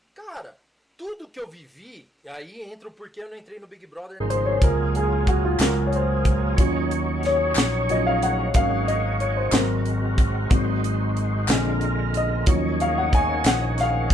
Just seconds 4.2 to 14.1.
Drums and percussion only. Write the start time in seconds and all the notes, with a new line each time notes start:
4.30 closed hi-hat
4.62 kick, closed hi-hat
4.95 closed hi-hat
5.27 kick, closed hi-hat
5.59 snare, clap, closed hi-hat
5.93 closed hi-hat
6.25 kick, closed hi-hat
6.58 kick, closed hi-hat
6.91 closed hi-hat
7.23 snare, closed hi-hat
7.55 snare, clap, closed hi-hat
7.89 closed hi-hat
8.22 closed hi-hat
8.54 kick, closed hi-hat
8.88 closed hi-hat
9.20 closed hi-hat
9.52 snare, clap, closed hi-hat
9.86 closed hi-hat
10.18 kick, closed hi-hat
10.51 kick, closed hi-hat
10.84 closed hi-hat
11.17 closed hi-hat
11.48 snare, clap, closed hi-hat
11.81 closed hi-hat
12.14 closed hi-hat
12.46 kick, closed hi-hat
12.80 closed hi-hat
13.13 kick, closed hi-hat
13.44 snare, clap, closed hi-hat
13.78 snare, closed hi-hat
14.10 kick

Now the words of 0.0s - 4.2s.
Cara, tudo que eu vivi, e aí entra o porquê eu não entrei no Big Brother